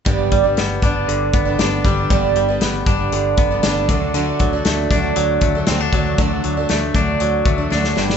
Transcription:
<<
  \new Staff \with { instrumentName = "Clean electric guitar" } { \time 4/4 \key d \mixolydian \tempo 4 = 118 g,8 g8 b8 d'8 d8 b8 d'8 g8 | g,8 g8 b8 d'8 d8 b8 d'8 d8 | d8 fis8 a8 d'8 fis8 a8 c'16 d'16 fis8 | d8 fis8 a8 d'8 fis8 a8 d'8 g,8 | }
  \new Staff \with { instrumentName = "Twelve-string acoustic guitar" } { \time 4/4 \key d \mixolydian <g, d g b d'>8. <g b d'>8. <d g b d'>4~ <d g b d'>16 <g b d'>16 <d g b d'>8 <d g b d'>8 | <g, d g b d'>8. <g b d'>8. <d g b d'>4~ <d g b d'>16 <g b d'>16 <d g b d'>8 <d fis a d'>8 | <d fis a d'>8. <fis a d'>8. <d fis a d'>4~ <d fis a d'>16 <fis a d'>16 <d fis a d'>8 <d fis a d'>8 | <d fis a d'>8. <fis a d'>8. <d fis a d'>4~ <d fis a d'>16 <fis a d'>16 <d fis a d'>8 <d g b d'>8 | }
  \new Staff \with { instrumentName = "Fingered electric bass" } { \clef bass \time 4/4 \key d \mixolydian g,,8 g,,8 g,,8 g,,8 g,,8 g,,8 g,,8 g,,8 | g,,8 g,,8 g,,8 g,,8 g,,8 g,,8 g,,8 d,8~ | d,8 d,8 d,8 d,8 d,8 d,8 d,8 d,8 | d,8 d,8 d,8 d,8 d,8 d,8 d,8 g,,8 | }
  \new DrumStaff \with { instrumentName = "Drums" } \drummode { \time 4/4 <hh bd>8 <hh bd>8 <hh sn>8 <hh bd>8 hh8 <hh bd>8 <hh sn>8 <hh bd>8 | <hh bd>8 hh8 <hh sn>8 <hh bd>8 hh8 <hh bd>8 <hh sn>8 <hh bd>8 | hh8 <hh bd>8 <hh sn>8 <hh bd>8 hh8 <hh bd>8 <hh sn>8 <hh bd>8 | <hh bd>8 hh8 <hh sn>8 <hh bd>8 hh8 <hh bd>8 sn16 sn16 sn16 sn16 | }
>>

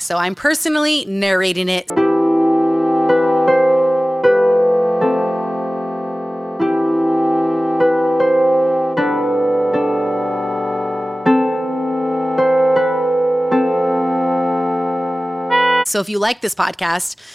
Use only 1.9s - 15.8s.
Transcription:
<<
  \new Staff \with { instrumentName = "Bagpipes" } { \time 3/4 \key f \lydian \tempo 4 = 78 r2. | r2. | r2. | r2. |
r2. | r2 r8 b'8 | }
  \new Staff \with { instrumentName = "Harp" } { \time 3/4 \key f \lydian <e' g'>4. b'8 c''4 | <g' b'>4 <c' a'>4. r8 | <e' g'>4. b'8 c''4 | <d' b'>4 <d' a'>4. r8 |
<c' a'>4. c''8 b'4 | <c' a'>2~ <c' a'>8 r8 | }
  \new Staff \with { instrumentName = "Harmonium" } { \time 3/4 \key f \lydian g'2. | g'2.~ | g'2. | a'2.~ |
a'2.~ | a'2. | }
  \new Staff \with { instrumentName = "Harmonium" } { \clef bass \time 3/4 \key f \lydian << { c'2. | a2. | c'2. | <b, b>2. |
c'2.~ | c'2. | } \\ { e2. | f2. | e2. | g2. |
e2. | f2. | } >> }
>>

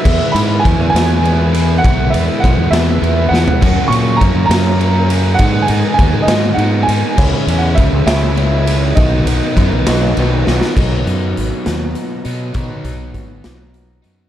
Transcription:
<<
  \new Staff \with { instrumentName = "Upright piano" } { \time 6/8 \key b \major \tempo 4. = 67 e''8 b''8 gis''8 gis''4. | fis''8 e''8 fis''8 e''4 fis''8~ | fis''8 cis'''8 ais''8 ais''4. | fis''8 gis''8 gis''8 dis''8 fis''8 gis''8~ |
gis''8. fis''16 e''8 e''4. | dis''2 r4 | r2. | r2. | }
  \new Staff \with { instrumentName = "Overdriven electric guitar" } { \time 6/8 \key b \major <e gis b e'>8 <gis b e'>8 <e gis b e'>8 <gis b e'>8 <e gis b e'>8 <gis b e'>8 | <e gis b e'>8 <gis b e'>8 <e gis b e'>8 <gis b e'>8 <e gis b e'>8 <gis b e'>8 | <fis, cis fis ais cis'>8 <fis ais cis'>8 <cis fis ais cis'>8 <fis ais cis'>8 <cis fis ais cis'>8 <fis ais cis'>8 | <gis, dis gis b dis'>8 <gis b dis'>8 <dis gis b dis'>8 <gis b dis'>8 <dis gis b dis'>8 <gis b dis'>8 |
<cis gis cis' e'>8 <gis cis' e'>8 <cis gis cis' e'>8 <gis cis' e'>8 <cis gis cis' e'>8 <gis cis' e'>8 | <b, dis fis b dis'>8 <fis b dis'>8 <dis fis b dis'>8 <fis b dis'>8 <dis fis b dis'>8 <fis b dis'>8 | <b, fis b dis'>2~ <b, fis b dis'>8 <b, fis b dis'>8 | <b, fis b dis'>2~ <b, fis b dis'>8 <b, fis b dis'>8 | }
  \new Staff \with { instrumentName = "Fingered electric bass" } { \clef bass \time 6/8 \key b \major e,16 r16 gis,8 e,16 e,16 e,4. | b,,8 e,16 r16 b,,16 e,16 e,8 e,8 e,16 r16 | fis,16 r16 ais,8 fis,16 fis,16 fis,4. | gis,8 gis,16 r16 dis,16 gis,16 gis,8 gis,8 gis,16 r16 |
cis,16 r16 e,8 cis,16 cis,16 cis,4. | b,,8 b,,16 r16 fis,16 b,,16 b,,8 b,,8 b,,16 r16 | b,,8 fis,8 gis,,16 r16 dis,8 r8 b,8 | b,16 r16 b,,8 gis,,8 b,,4 fis,8 | }
  \new DrumStaff \with { instrumentName = "Drums" } \drummode { \time 6/8 <cymc bd>8 cymr8 <bd cymr>8 <cymr sn>8 cymr8 cymr8 | <bd cymr>8 cymr8 <bd cymr>8 <cymr sn>8 cymr8 sn16 tomfh16 | <cymc bd>8 cymr8 <bd cymr>8 <cymr sn>8 cymr8 cymr8 | <bd cymr>8 cymr8 <bd cymr>8 <cymr sn>8 cymr8 cymr8 |
<cymc bd>8 cymr8 <bd cymr>8 <cymr sn>8 cymr8 cymr8 | <bd cymr>8 cymr8 <bd cymr>8 <cymr sn>8 cymr8 sn16 sn16 | <cymc bd>8 hh8 hh8 <hh sn>8 hh8 hh8 | <hh bd>8 hh8 <hh bd>8 <hh sn>8 hh8 hh8 | }
>>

